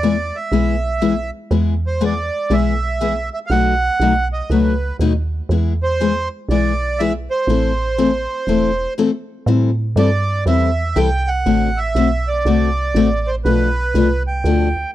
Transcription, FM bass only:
0.00 0.32 E2 medium
0.52 1.31 B1 medium
1.51 2.31 E2 loud
2.50 3.30 B1 medium
3.50 3.90 B1 medium
4.00 4.42 B1 medium
4.50 4.92 C#2 medium
4.99 5.42 D#2 medium
5.49 6.29 E2 medium
6.49 7.28 B1 medium
7.47 8.27 A1 loud
8.47 8.87 E1 medium
9.46 9.95 A2 medium
9.96 10.45 G2 medium
10.46 10.95 E2 medium
10.96 11.45 C2 medium
11.46 11.95 A1 medium
11.95 12.44 B1 medium
12.45 12.94 C2 medium
12.95 13.43 A1 medium
13.45 13.94 B1 loud
13.95 14.43 C2 medium
14.44 14.74 D2 medium
14.76 14.85 D2 soft

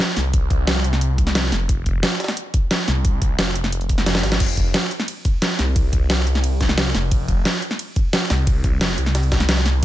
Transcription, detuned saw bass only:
0.17 0.66 C2 loud
0.67 1.51 C2 loud
1.52 1.68 F1 loud
1.69 2.02 F1 loud
2.88 3.37 C2 loud
3.39 4.22 F1 loud
4.23 4.39 G#1 loud
4.40 4.73 F1 loud
5.59 6.08 C2 loud
6.10 6.93 C2 loud
6.95 7.10 F1 loud
7.11 7.44 F1 medium
8.30 8.80 C2 loud
8.81 8.97 F1 loud
8.98 9.81 C2 loud

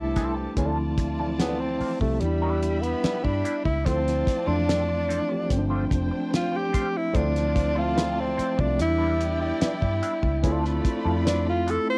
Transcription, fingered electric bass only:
0.00 0.46 C2 medium
0.57 1.76 D2 medium
1.80 muted fingered electric bass stroke soft
2.01 2.19 C2 medium
2.22 2.93 E2 medium
3.04 muted fingered electric bass stroke soft
3.25 3.42 G2 medium
3.66 3.83 C#2 medium
3.86 4.22 D2 loud
4.47 5.19 F2 medium
5.51 5.86 G1 loud
5.91 6.09 F1 medium
7.15 8.34 D2 loud
8.39 muted fingered electric bass stroke soft
8.59 8.77 C2 medium
8.79 9.51 E2 loud
9.62 muted fingered electric bass stroke soft
9.83 10.00 G2 medium
10.23 10.41 C#2 medium
10.44 10.80 D2 loud
11.05 11.77 F2 medium

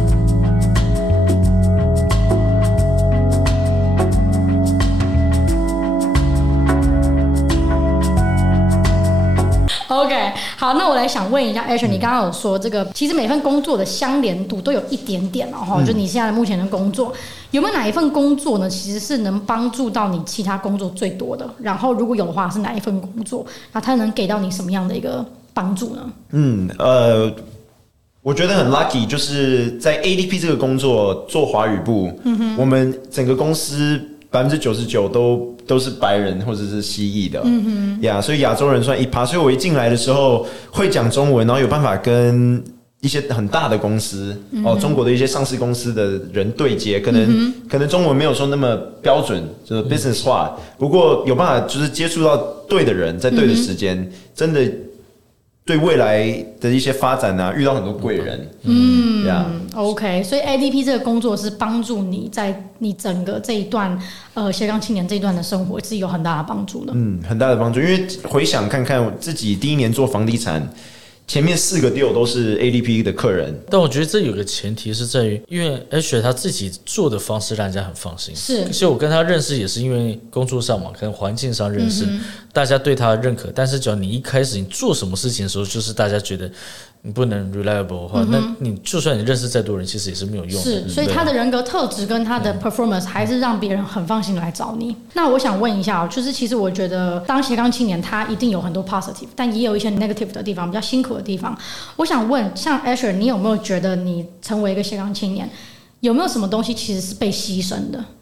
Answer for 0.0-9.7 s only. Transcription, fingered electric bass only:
0.00 0.92 A1 medium
1.10 1.79 F#2 medium
1.77 2.07 E1 medium
2.11 2.75 G#1 medium
2.78 5.11 F#1 medium
5.14 5.44 E1 medium
6.15 8.15 C#2 medium
8.17 9.68 F#1 loud

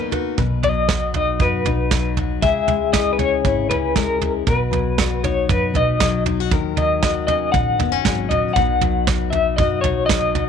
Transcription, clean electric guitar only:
0.64 1.11 D#5 medium
1.16 1.42 D#5 medium
1.42 2.14 B4 medium
2.42 2.93 E5 medium
2.93 3.10 D#5 medium
3.13 3.19 B4 medium
3.20 3.67 C#5 medium
3.70 3.96 B4 medium
3.97 4.32 A#4 medium
4.47 5.24 B4 medium
5.24 5.50 C#5 medium
5.50 5.76 B4 medium
5.76 6.23 D#5 medium
6.78 7.26 D#5 medium
7.27 7.52 D#5 medium
7.52 8.25 F#5 medium
8.29 8.53 D#5 medium
8.54 9.30 F#5 medium
9.30 9.56 E5 medium
9.57 9.81 D#5 medium
9.81 10.06 C#5 medium
10.06 10.43 D#5 medium

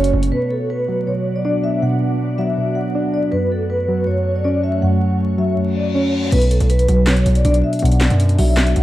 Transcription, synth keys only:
0.00 0.34 F#2 loud
0.00 0.32 F#3 medium
0.00 0.34 C#4 loud
0.32 0.50 B2 medium
0.51 1.06 B2 medium
0.88 1.82 F#3 medium
1.07 1.81 B2 medium
1.45 2.39 D4 loud
1.82 2.00 B2 medium
2.01 2.56 B2 medium
2.39 3.32 F#3 medium
2.58 3.32 B2 medium
2.95 3.32 D4 medium
3.32 3.50 F#2 medium
3.51 4.06 F#2 medium
3.88 4.82 F#3 medium
4.07 4.81 F#2 medium
4.45 5.39 C#4 medium
4.82 5.00 F#2 medium
5.01 5.56 F#2 medium
5.38 6.32 F#3 medium
5.57 6.32 F#2 medium
5.95 6.32 C#4 medium
6.32 6.50 B2 medium
6.51 7.06 B2 medium
6.88 7.82 F#3 medium
7.08 7.81 B2 medium
7.45 8.39 D4 loud
7.82 8.00 B2 medium
8.01 8.56 B2 medium
8.39 8.82 F#3 loud
8.58 8.82 B2 medium

